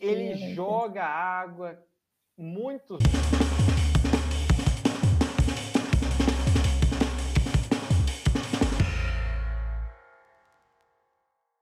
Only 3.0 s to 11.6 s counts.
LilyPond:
<<
  \new Staff \with { instrumentName = "808-style bass" } { \clef bass \time 4/4 \key d \mixolydian \tempo 4 = 167 d,4. fis,16 d,16 d,2 | r4. fis,16 d,16 r8 d,16 r4 r16 | c,4. e,16 c,16 c,2 | r4. e,16 c,16 r4. g,,8 |
a,,2. r4 | r1 | }
  \new DrumStaff \with { instrumentName = "Drums" } \drummode { \time 4/4 <hho bd>16 sn16 hho16 sn16 <hho sn>16 sn16 hho16 sn16 hho8 <hho bd>16 sn16 <hho sn>8 hho8 | <hho bd>16 sn16 <hho bd>16 hh16 <hho sn>16 sn16 hho8 <hho sn>16 sn16 <hho bd>16 sn16 hho8 <hho sn>16 sn16 | <hho bd>16 sn16 hho16 sn16 <hho sn>16 sn16 hho16 sn16 hho8 <hho bd>16 sn16 <hho sn>8 hho8 | <hho bd>16 sn16 <hho bd>16 hh16 <hho sn>16 sn16 hho8 hho8 <hho bd>16 sn16 hho16 sn16 <hho sn>16 sn16 |
<cymc bd tomfh>4 r4 r4 r4 | r4 r4 r4 r4 | }
>>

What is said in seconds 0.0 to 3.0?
ele joga água, muitos